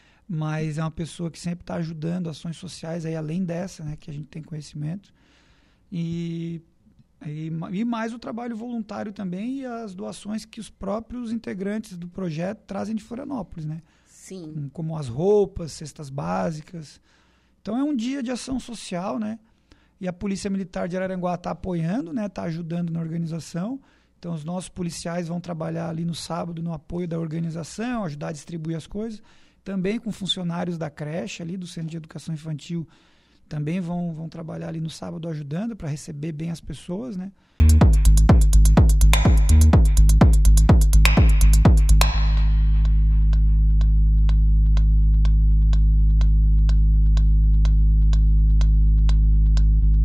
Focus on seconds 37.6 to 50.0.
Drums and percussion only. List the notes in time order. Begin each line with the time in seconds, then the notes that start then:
37.69 closed hi-hat
37.81 kick
37.93 closed hi-hat
38.05 closed hi-hat
38.17 closed hi-hat
38.29 kick
38.41 closed hi-hat
38.53 closed hi-hat
38.65 closed hi-hat
38.77 kick
38.89 closed hi-hat
39.01 closed hi-hat
39.13 finger snap, closed hi-hat
39.25 kick
39.37 closed hi-hat
39.49 closed hi-hat
39.61 closed hi-hat
39.73 kick
39.85 closed hi-hat
39.97 closed hi-hat
40.09 closed hi-hat
40.21 kick
40.33 closed hi-hat
40.45 closed hi-hat
40.57 closed hi-hat
40.69 kick
40.81 closed hi-hat
40.93 closed hi-hat
41.05 finger snap, closed hi-hat
41.17 kick
41.29 closed hi-hat
41.41 closed hi-hat
41.53 closed hi-hat
41.65 kick
41.77 closed hi-hat
41.89 closed hi-hat
42.01 finger snap, closed hi-hat
42.13 crash
42.37 closed hi-hat
42.85 closed hi-hat
43.33 closed hi-hat
43.81 closed hi-hat
44.29 closed hi-hat
44.77 closed hi-hat
45.25 closed hi-hat
45.73 closed hi-hat
46.21 closed hi-hat
46.69 closed hi-hat
47.17 closed hi-hat
47.65 closed hi-hat
48.13 closed hi-hat
48.61 closed hi-hat
49.09 closed hi-hat
49.57 closed hi-hat